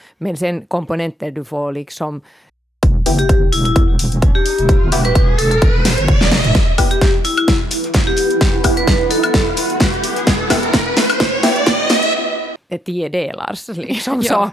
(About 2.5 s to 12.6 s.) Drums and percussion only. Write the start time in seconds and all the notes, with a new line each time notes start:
2.83 kick, closed hi-hat
3.06 open hi-hat
3.19 closed hi-hat
3.29 kick, closed hi-hat
3.53 open hi-hat
3.65 closed hi-hat
3.76 kick, closed hi-hat
3.99 open hi-hat
4.12 closed hi-hat
4.22 kick, closed hi-hat
4.46 open hi-hat
4.58 closed hi-hat
4.69 kick, closed hi-hat
4.92 open hi-hat
5.05 closed hi-hat
5.15 kick, closed hi-hat
5.39 open hi-hat
5.51 closed hi-hat
5.62 kick, closed hi-hat
5.85 snare, open hi-hat
5.98 closed hi-hat
6.08 kick, closed hi-hat, mid tom
6.21 snare
6.31 snare, open hi-hat
6.44 closed hi-hat, mid tom
6.55 kick, snare, closed hi-hat
6.78 kick, closed hi-hat, open hi-hat, high woodblock
6.91 closed hi-hat
7.01 kick, snare, closed hi-hat
7.24 closed hi-hat, open hi-hat
7.37 closed hi-hat, high woodblock
7.48 kick, snare, closed hi-hat
7.71 snare, closed hi-hat, open hi-hat
7.84 snare, closed hi-hat
7.94 kick, snare, closed hi-hat
8.17 closed hi-hat, open hi-hat
8.31 closed hi-hat
8.41 kick, snare, closed hi-hat
8.64 kick, closed hi-hat, open hi-hat, high woodblock
8.77 closed hi-hat
8.87 kick, snare, closed hi-hat
9.10 closed hi-hat, open hi-hat
9.24 closed hi-hat, high woodblock
9.34 kick, snare, closed hi-hat
9.46 snare
9.57 snare, closed hi-hat, open hi-hat
9.70 closed hi-hat
9.80 kick, snare, closed hi-hat
9.93 closed hi-hat
10.04 closed hi-hat, open hi-hat
10.16 snare, closed hi-hat
10.27 kick, snare, closed hi-hat
10.50 kick, snare, closed hi-hat, open hi-hat, high woodblock
10.63 closed hi-hat
10.73 kick, snare, closed hi-hat
10.96 snare, closed hi-hat, open hi-hat
11.09 snare, closed hi-hat, high woodblock
11.20 kick, snare, closed hi-hat
11.43 snare, closed hi-hat, open hi-hat
11.56 snare, closed hi-hat
11.66 kick, snare, closed hi-hat
11.89 snare, closed hi-hat, open hi-hat
12.03 closed hi-hat